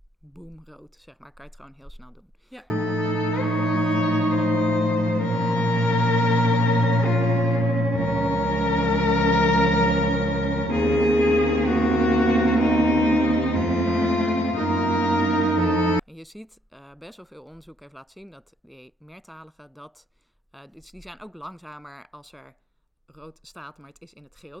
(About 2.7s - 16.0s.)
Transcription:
Already playing: A2 F3 D#4 A4
3.40 C#5
4.31 C5
5.21 A#2 C#4 A#4
7.05 F4
7.96 C#2 F3 A#4
10.72 D#2 A#3 C4 G#4
11.66 F#4
12.59 D#4
13.55 F2 A3 F4
14.57 F#2 A#3 D#4 A#4
15.56 F2 F3 A4

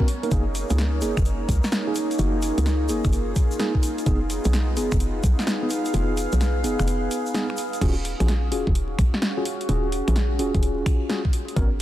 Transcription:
Already playing: C#4 A#4 C#5
0.08 A#3 D#4 G#4, open hi-hat
0.23 A#3 D#4 A#4, closed hi-hat
0.31 F#1 A#3 D#4 G#4, kick, closed hi-hat, shaker
0.55 open hi-hat, shaker
0.70 C#2 A#3 D#4 G#4, closed hi-hat, shaker
0.78 snare, closed hi-hat, shaker
1.02 F#1 A#3 D#4 G#4, open hi-hat, shaker
1.17 F#1, finger snap, kick, closed hi-hat, shaker
1.25 closed hi-hat, shaker
1.49 C#2, kick, open hi-hat, shaker
1.64 snare, shaker
1.72 snare, closed hi-hat, shaker
1.87 A#3 D#4 G#4
1.95 F4, open hi-hat, shaker
2.11 closed hi-hat, shaker
2.19 F#1 A#3 D#4 F#4, closed hi-hat, shaker
2.42 open hi-hat, shaker
2.58 C#2 A#3 D#4 G#4, closed hi-hat, shaker
2.66 snare, closed hi-hat, shaker
2.89 F#1 A#3 D#4 G#4, open hi-hat, shaker
3.04 F#1, finger snap, kick, closed hi-hat, shaker
3.12 closed hi-hat, shaker
3.36 kick, open hi-hat, shaker
3.51 shaker
3.59 A#3 D#4 G#4, snare, closed hi-hat, shaker
3.75 kick
3.83 open hi-hat, shaker
3.98 closed hi-hat, shaker
4.06 F1 B3 D#4 G#4, kick, closed hi-hat, shaker
4.17 G#4
4.30 open hi-hat, shaker
4.44 B1 B3 D#4 G#4, closed hi-hat, shaker
4.51 F5, snare, closed hi-hat, shaker
4.62 B4
4.77 F1 B3 D#4 G#4, open hi-hat, shaker
4.92 F1, finger snap, kick, closed hi-hat, shaker
5.00 closed hi-hat, shaker
5.24 B1, kick, open hi-hat, shaker
5.39 snare, shaker
5.47 snare, closed hi-hat, shaker
5.62 B3 D#4 G#4
5.70 open hi-hat, shaker
5.85 closed hi-hat, shaker
5.93 F1 B3 D#4 F4, closed hi-hat, shaker
6.17 open hi-hat, shaker
6.32 B1 B3 D#4 G#4, closed hi-hat, shaker
6.41 snare, closed hi-hat, shaker
6.64 F1 B3 D#4 G#4, open hi-hat, shaker
6.79 F1, finger snap, closed hi-hat, shaker
6.87 closed hi-hat, shaker
7.11 open hi-hat, shaker
7.26 shaker
7.35 B3 D#4 G#4, snare, closed hi-hat, shaker
7.50 finger snap
7.57 open hi-hat, shaker
7.73 closed hi-hat, shaker
7.81 D#1 C#4 F4 F#4 G#4, kick, closed hi-hat, crash
8.05 open hi-hat
8.19 A#1 C#4 F4 F#4 G#4, finger snap, closed hi-hat
8.28 snare, closed hi-hat
8.52 D#1 C#4 F4 F#4 G#4, open hi-hat
8.67 D#1, kick
8.75 closed hi-hat
8.99 A#1, finger snap, kick, open hi-hat
9.14 snare
9.22 snare, closed hi-hat
9.37 C#4 F4 F#4 G#4
9.45 open hi-hat
9.61 closed hi-hat
9.69 D#1 C#4 F4 F#4 G#4, closed hi-hat
9.92 open hi-hat
10.08 A#1 C#4 F4 F#4 G#4, finger snap, closed hi-hat
10.16 snare, closed hi-hat
10.39 D#1 C#4 F4 F#4 G#4, open hi-hat
10.55 D#1, kick, closed hi-hat
10.63 closed hi-hat
10.86 finger snap, kick, open hi-hat
11.09 C#4 F4 F#4 G#4, snare, closed hi-hat
11.25 kick
11.33 B3, open hi-hat
11.48 A#4, closed hi-hat
11.56 G#1 B3 C#4 F#4 A#4, kick, closed hi-hat
11.77 C#5

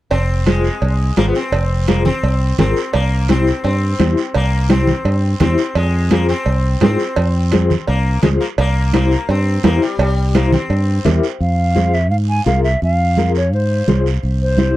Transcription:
0.11 F1 C4, cowbell, high conga, long guiro
0.46 G#3 F4 G#4 C5, cowbell, high conga, short guiro
0.64 short guiro
0.82 C2, cowbell, high conga, long guiro
1.17 G#1 A#3 F4 G#4 C5, cowbell, high conga, short guiro
1.28 B3
1.35 C4, short guiro
1.52 F1, cowbell, high conga, long guiro
1.88 A#3 F4 G#4 C5, cowbell, high conga, short guiro
2.05 C4, low conga, short guiro
2.23 C2, cowbell, high conga, long guiro
2.58 G#1 C4 F4 G#4 A#4, cowbell, high conga, low conga, short guiro
2.76 short guiro
2.93 C2 A#3, cowbell, high conga, long guiro
3.29 C4 E4 G4 C5, cowbell, high conga, short guiro
3.47 short guiro
3.64 G2 C4, cowbell, high conga, long guiro
3.99 E2 E4 G4 C5, cowbell, high conga, short guiro
4.17 short guiro
4.34 C2 A#3, cowbell, high conga, long guiro
4.69 C4 E4 G4 C5, cowbell, high conga, short guiro
4.87 low conga, short guiro
5.05 G2, cowbell, high conga, long guiro
5.40 E2 C4 E4 G4 C5, cowbell, high conga, low conga, short guiro
5.58 short guiro
5.75 F2 G#3, cowbell, high conga, long guiro
6.11 A#3 F4 G#4 C5, cowbell, high conga, short guiro
6.29 C4, short guiro
6.46 C2, cowbell, high conga, long guiro
6.81 G#2 C4 F4 G#4 C5, cowbell, high conga, low timbale, short guiro
6.99 short guiro
7.16 F2, cowbell, high conga, long guiro
7.52 F4 G#4 C5, cowbell, high conga, short guiro
7.70 low conga, short guiro
7.87 C2 A#3, cowbell, high conga, long guiro
8.22 C#2 G#3 F4 G#4 C5, cowbell, high conga, low conga, short guiro
8.40 A#3, short guiro
8.58 C2 A#3, cowbell, high conga, long guiro
8.93 A#3 E4 G4 C5, cowbell, high conga, short guiro
9.11 short guiro
9.29 G2 C4, cowbell, high conga, long guiro
9.64 E2 A#3 E4 G4 C5, cowbell, high conga, low timbale, short guiro
9.82 G3, short guiro
9.99 C2 G3, cowbell, high conga, long guiro
10.35 A#3 E4 G4 C5, cowbell, high conga, short guiro
10.53 C4, low conga, short guiro
10.70 G2, cowbell, high conga, long guiro
11.05 E2 E4 G4 A#4, cowbell, high conga, low conga, short guiro
11.24 short guiro
11.40 F2 F5, high conga, long guiro
11.76 F4 G#4 C5, high conga, short guiro
11.94 E5, short guiro
12.11 G#2 F5, high conga, long guiro
12.29 G#5
12.46 C2 F4 G#4 A#4 F5, high conga, short guiro
12.64 E5, short guiro
12.82 F2 F5, high conga, long guiro
13.17 F4 G#4 A#4, high conga, short guiro
13.35 C#5, short guiro
13.53 G#2 C5, high conga, long guiro
13.88 C2 F4 G#4 C5, high conga, low conga, short guiro
14.06 short guiro
14.23 C2, high conga, long guiro
14.42 C5
14.58 E4 G4 C5, high conga, short guiro

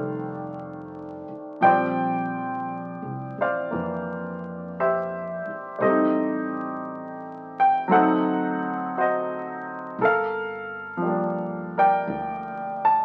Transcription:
Already playing: F1 D#3 G3 A3 D4 A4 C5 F5
1.29 muted upright bass stroke
1.61 A#1 F3 C5 D5 G5
1.65 G3 C4
1.72 D4
3.02 C2
3.38 A1 C5 D5 F5
3.71 F2 E3 A#3 D4
4.80 G4 C5 E5
5.47 muted upright bass stroke
5.79 A1 G3 A3 G4 C5 D#5
5.85 C4
5.89 D#4
7.60 G5
7.88 D2 F#3 A3 C4 A4 C5
7.92 D#4 F#5
8.98 F#4 C5 D#5
9.99 G1 A4 A#4
10.05 F5
10.97 F3
11.02 G3 A#3
11.09 D4
11.78 A#4 D5 G5
12.07 D2
12.85 A5

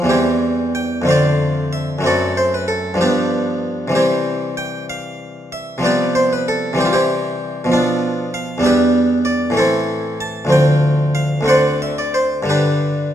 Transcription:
0.02 E2 E3 G3
0.09 C4 E4 G4
0.75 G5
1.02 F2 D3 A3
1.07 C4 C5 D5 F5
1.73 E5
1.99 F#2 F#3 A3
2.04 C4 F#4 A4 D5
2.37 C5
2.54 B4
2.68 A4
2.94 G2 F3 G3
3.01 B3 D4 G4
3.88 C3 E3 G3
3.95 C4 E4 G4
4.57 G5
4.90 F5
5.52 E5
5.78 C3 F3 G3
5.83 B3 G4 B4 D5
6.15 C5
6.33 B4
6.48 A4
6.73 C3 E3 G3
6.78 C4 G4
6.85 F4
6.93 C4 E4 G4
7.64 B2 F3
7.72 B3 D4 F4
8.34 F5
8.58 E2 G3 B3
8.63 D4 G4 B4 E5
9.25 D5
9.50 A2 E3 A3
9.57 C4 E4 A4
10.21 A5
10.45 D2 F3 A3
10.50 C4 G5
11.15 F5
11.41 D2 D3 A3
11.46 C4 C5 D5 F#5
11.82 E5
11.98 D5
12.14 C5
12.43 G2 D3 G3
12.49 D4 G4 B4

